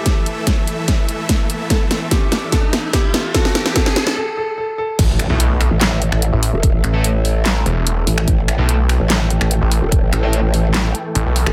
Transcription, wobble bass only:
\new Staff \with { instrumentName = "Wobble bass" } { \clef bass \time 4/4 \key c \major \tempo 4 = 146 r1 | r1 | r1 | a,,8. r4 a,,4 a,,8 r8 e,,16~ |
e,,16 a,,16 a,,2 r4 a,,8 | a,,8. r4 a,,4 a,,8 r8 e,,16~ | e,,16 a,,16 a,,2 r4 r16 g,,16 | }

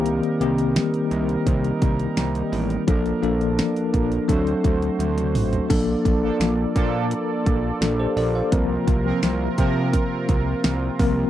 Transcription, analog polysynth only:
\new Staff \with { instrumentName = "Analog polysynth" } { \time 4/4 \key bes \major \tempo 4 = 85 <g ees' bes'>1 | <f d' bes'>2 <a fis' c''>2 | r8. <f d' a'>16 r8 <f d' a'>8 r2 | r8. <f c' bes'>16 r8 <f c' bes'>8 r2 | }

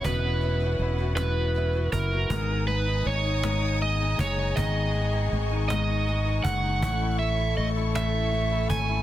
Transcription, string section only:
\new Staff \with { instrumentName = "String section" } { \time 6/8 \key gis \minor \tempo 4. = 53 << { r2. | dis'''2. | cis'''2.~ | cis'''2. | } \\ { <b e' fis''>2. | <b gis'' ais''>2.~ | <b gis'' ais''>2. | <e' a' cis''>2. | } >> }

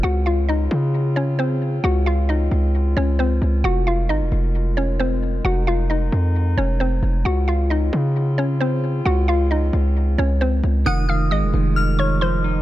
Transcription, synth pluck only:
\new Staff \with { instrumentName = "Synth pluck" } { \time 4/4 \key f \phrygian \tempo 4 = 133 <ges' ges''>8 <f' f''>8 <ees' ees''>4 r8 <des' des''>8 <c' c''>4 | <ges' ges''>8 <f' f''>8 <ees' ees''>4 r8 <des' des''>8 <c' c''>4 | <ges' ges''>8 <f' f''>8 <ees' ees''>4 r8 <des' des''>8 <c' c''>4 | <ges' ges''>8 <f' f''>8 <ees' ees''>4 r8 <des' des''>8 <c' c''>4 |
<ges' ges''>8 <f' f''>8 <ees' ees''>4 r8 <des' des''>8 <c' c''>4 | <ges' ges''>8 <f' f''>8 <ees' ees''>4 r8 <des' des''>8 <c' c''>4 | <ges'' ges'''>8 <f'' f'''>8 <ees'' ees'''>4 r8 <des'' des'''>8 <c'' c'''>4 | }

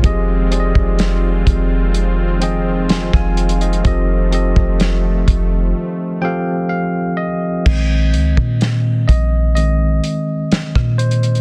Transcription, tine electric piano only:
\new Staff \with { instrumentName = "Tine electric piano" } { \time 4/4 \key f \minor \tempo 4 = 63 << { r2. <aes'' c'''>16 <f'' aes''>8 <c'' ees''>16~ | <c'' ees''>16 r2 r16 g''8 f''8 ees''8~ | ees''4. ees''8 ees''4. c''8 | } \\ { <f c' g' aes' ees''>8 <f c' g' aes' d'' ees''>2 <f c' aes' ees'' g''>4. | <f c' g' a' ees''>8 <f c' g' a' ees''>2 <f c' g' a' f''>4. | <ees c'>2 <ees aes c'>8 r4. | } >> }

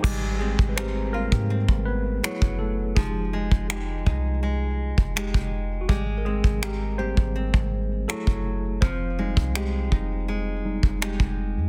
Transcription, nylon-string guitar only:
\new Staff \with { instrumentName = "Nylon-string guitar" } { \time 4/4 \key aes \major \tempo 4 = 82 aes8 c'8 <c' g' bes'>8 f'16 g'16 c'4 ges4 | f8 aes8 <aes ees' g'>8 ees'8 aes4 <aes ees' g'>4 | aes8 c'8 <c' g' bes'>8 g'8 c'4 ges4 | f8 aes8 <aes ees' g'>8 ees'8 aes4 <aes ees' g'>4 | }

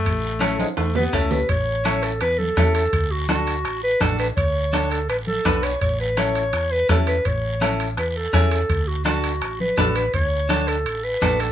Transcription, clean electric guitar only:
\new Staff \with { instrumentName = "Clean electric guitar" } { \time 4/4 \key a \major \tempo 4 = 166 r4 <cis' e' a'>8 r4. <cis' e' a'>8 r8 | r4 <cis' e' a'>8 r4. <cis' e' a'>8 r8 | r4 <d' fis' a'>8 r4. <d' fis' a'>8 r8 | r4 <d' fis' a'>8 r4. <d' fis' b'>8 r8 |
r4 <cis' e' a'>8 r4. <cis' e' a'>8 r8 | r4 <cis' e' a'>8 r4. <cis' e' gis'>8 r8 | r4 <d' fis' a'>8 r4. <d' fis' b'>8 r8 | r4 <d' fis' a'>8 r4. <d' fis' a'>8 r8 | }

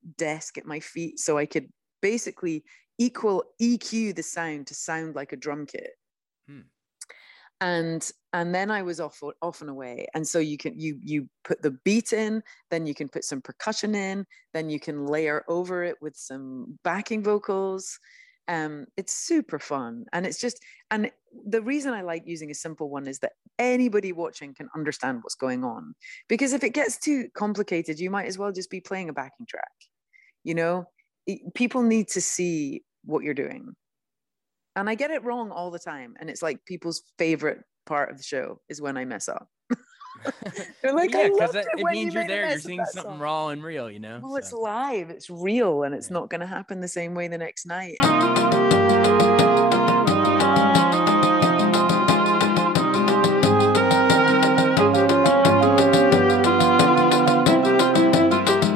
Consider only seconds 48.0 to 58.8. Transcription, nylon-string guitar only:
\new Staff \with { instrumentName = "Nylon-string guitar" } { \time 4/4 \key f \minor \tempo 4 = 89 << { <g bes f'>8 <g bes f'>8. <g bes f'>8 <g bes f'>16 <g bes f'>8 <g bes f'>8 r16 <g bes f'>8 <aes ees' g'>16~ | <aes ees' g'>8 <aes ees' g'>8 r16 <aes ees' g'>8 <aes ees' g'>16 <aes ees' g'>8 <aes ees' g'>8. <aes ees' g'>8 <g c' ees'>16~ | <g c' ees'>8 <g c' ees'>8. <g c' ees'>8. <f des'>8. <f c' des'>8 <f c' des'>8 <f b d'>16~ | <f b d'>8 <f b d'>8. <f b d'>8. <g bes e'>8 r16 <g bes e'>8 <g bes e'>8 <f aes ees'>16 | } \\ { c4 g,4 c4 g,4 | f4 c4 f4 c4 | aes,4 ees4 aes,4 aes,4 | g,4 d4 c4 g,4 | } >> }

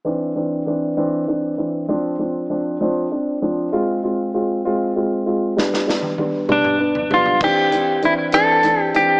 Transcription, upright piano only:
\new Staff \with { instrumentName = "Upright piano" } { \time 6/8 \key c \major \tempo 4. = 65 <e c' d'>8 <e c' d'>8 <e c' d'>8 <e c' d'>8 <e c' d'>8 <e c' d'>8 | <f c' d'>8 <f c' d'>8 <f c' d'>8 <f c' d'>8 <c' d'>8 <f c' d'>8 | <aes c' f'>8 <aes c' f'>8 <aes c' f'>8 <aes c' f'>8 <aes c' f'>8 <aes c' f'>8 | <g b d'>8 <g b d'>8 <g b d'>8 <g b d'>8 <b d'>8 <g b d'>8 |
<e c' d'>8 <e c' d'>8 <e c' d'>8 <e c' d'>8 <e c' d'>8 <e c' d'>8 | }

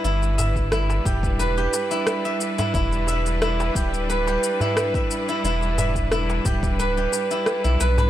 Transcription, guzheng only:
\new Staff \with { instrumentName = "Guzheng" } { \time 4/4 \key e \minor \tempo 4 = 89 e'16 r16 e''8 e'16 r16 g'16 r16 b'16 g'8 e'16 r16 e''8 e'16 | e'16 r16 e''8 e'16 r16 g'16 r16 b'16 g'8 e'16 r16 e''8 e'16 | e'16 r16 e''8 e'16 r16 g'16 r16 b'16 g'16 r16 e'16 r16 e'16 b'16 b'16 | }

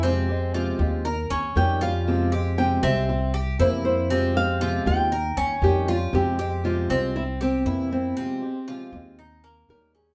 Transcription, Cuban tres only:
\new Staff \with { instrumentName = "Cuban tres" } { \time 4/4 \key f \minor \tempo 4 = 118 c'4 f'4 bes'8 des'4 f'8~ | f'8 g'4 c'4 g'8 e'4 | c'4 f'4 bes'8 des'4 f'8 | r8 g'4 c'4 g'8 e'4 |
c'4 f'4 ees'8 bes4 des'8 | }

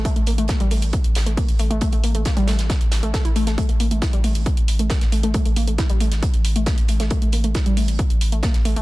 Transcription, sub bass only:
\new Staff \with { instrumentName = "Sub bass" } { \clef bass \time 4/4 \key c \mixolydian \tempo 4 = 136 r16 a,,16 a,,16 a,,16 r16 a,,16 a,,16 a,,16 r16 a,,16 a,,16 a,,16 r16 a,,16 a,,16 a,,16 | r16 a,,16 a,,16 a,,16 r16 a,,16 a,,16 a,,16 r16 a,,16 a,,16 a,,16 r16 a,,16 a,,16 a,,16 | r16 a,,16 a,,16 a,,16 r16 a,,16 a,,16 a,,16 r16 a,,16 a,,16 a,,16 r16 a,,16 a,,16 a,,16 | r16 a,,16 a,,16 a,,16 r16 a,,16 a,,16 a,,16 r16 a,,16 a,,16 a,,16 r16 a,,16 a,,16 a,,16 |
r16 a,,16 a,,16 a,,16 r16 a,,16 a,,16 a,,16 r16 a,,16 a,,16 a,,16 r16 a,,16 a,,16 a,,16 | }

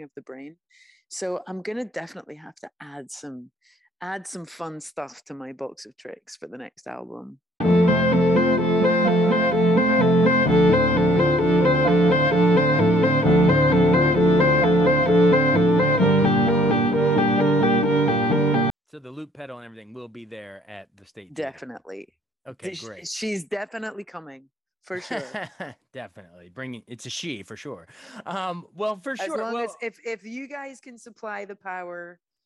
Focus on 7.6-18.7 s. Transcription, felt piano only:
\new Staff \with { instrumentName = "Felt piano" } { \time 3/4 \key d \minor \tempo 4 = 65 f,16 c16 c'16 f'16 a'16 c''16 f''16 c''16 a'16 c'16 c16 c'16 | d,16 a,16 c'16 f'16 a'16 c''16 f''16 c''16 a'16 c'16 a,16 c'16 | d,16 a,16 c'16 f'16 a'16 c''16 f''16 c''16 a'16 c'16 a,16 c'16 | g,16 d16 bes16 d'16 bes'16 d'16 d''16 bes'16 d'16 bes16 d16 bes16 | }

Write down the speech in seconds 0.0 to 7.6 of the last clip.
of the brain. So I'm going to definitely have to add some add some fun stuff to my box of tricks for the next album.